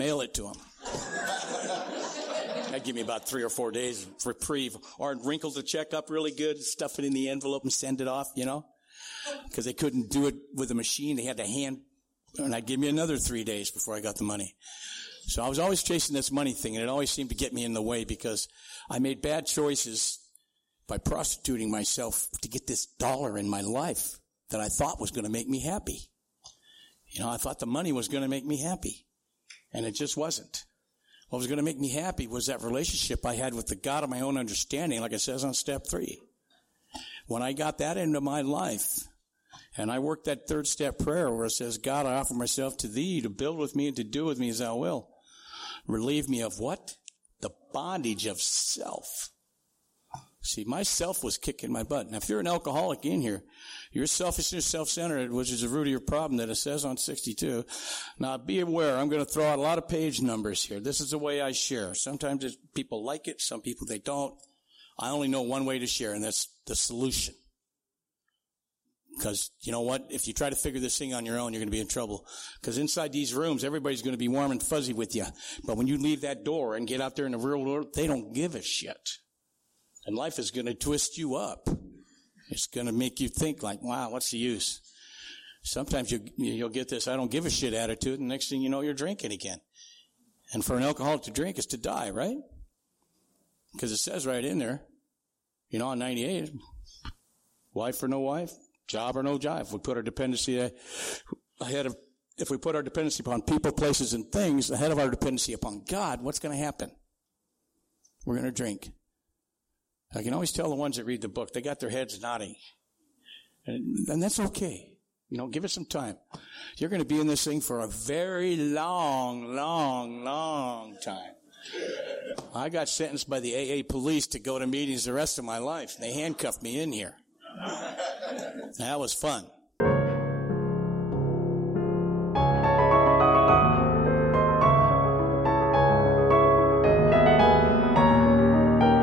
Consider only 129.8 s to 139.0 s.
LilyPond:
\new Staff \with { instrumentName = "Grand piano" } { \time 4/4 \key des \major \tempo 4 = 106 << { des''2. r4 | \key cis \minor <cis'' gis''>8 <cis'' a''>16 <dis'' b''>16 <e'' cis'''>16 <dis'' b''>16 <fis'' dis'''>16 <e'' cis'''>16 <fis'' dis'''>4. <dis'' bis''>8 | <e'' cis'''>4. <cis'' a''>8 <cis'' gis''>4 <e'' cis'''>4 | <gis' dis''>8 <gis' e''>16 <a' fis''>16 <b' gis''>4 <cis'' ais''>4. <ais' g''>8 | } \\ { <des,, des,>4 <f aes f'>4 <des,, des,>4 <f aes f'>4 | cis,16 gis,16 cis'16 gis'16 e'16 cis'16 e'16 gis'16 gis,,16 dis,16 bis16 a'16 bis'16 a'16 bis'16 a'16 | cis,16 gis,16 cis'16 gis'16 e'16 cis'16 e'16 gis'16 cis,16 gis,16 cis'16 gis'16 e'16 cis'16 e'16 gis'16 | gis,,16 dis,16 b16 gis16 dis,16 gis16 dis,16 b16 dis,16 ais,16 cis'16 g'16 dis'16 cis'16 dis'16 g'16 | } >> }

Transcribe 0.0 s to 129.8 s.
mail it to them. That'd give me about three or four days reprieve. Or I'd wrinkle the check up really good, stuff it in the envelope and send it off, you know? Because they couldn't do it with a machine. They had to hand and I'd give me another three days before I got the money. So I was always chasing this money thing and it always seemed to get me in the way because I made bad choices by prostituting myself to get this dollar in my life that I thought was going to make me happy. You know, I thought the money was going to make me happy and it just wasn't. What was going to make me happy was that relationship I had with the God of my own understanding, like it says on step three. When I got that into my life, and I worked that third step prayer where it says, God, I offer myself to thee to build with me and to do with me as thou will. Relieve me of what? The bondage of self. See, my self was kicking my butt. Now, if you're an alcoholic in here, you're selfishness, self-centered, which is the root of your problem that it says on 62. Now, be aware, I'm going to throw out a lot of page numbers here. This is the way I share. Sometimes people like it, some people they don't. I only know one way to share, and that's the solution. Because you know what? If you try to figure this thing on your own, you're going to be in trouble. Because inside these rooms, everybody's going to be warm and fuzzy with you. But when you leave that door and get out there in the real world, they don't give a shit. And life is going to twist you up. It's going to make you think like, wow, what's the use? Sometimes you, you'll get this I don't give a shit attitude, and next thing you know, you're drinking again. And for an alcoholic to drink is to die, right? Because it says right in there, you know, on 98, wife or no wife, Job or no job. If we put our dependency ahead of, if we put our dependency upon people, places, and things ahead of our dependency upon God, what's going to happen? We're going to drink. I can always tell the ones that read the book, they got their heads nodding. And, and that's okay. You know, give it some time. You're going to be in this thing for a very long, long, long time. I got sentenced by the AA police to go to meetings the rest of my life. They handcuffed me in here. That was fun.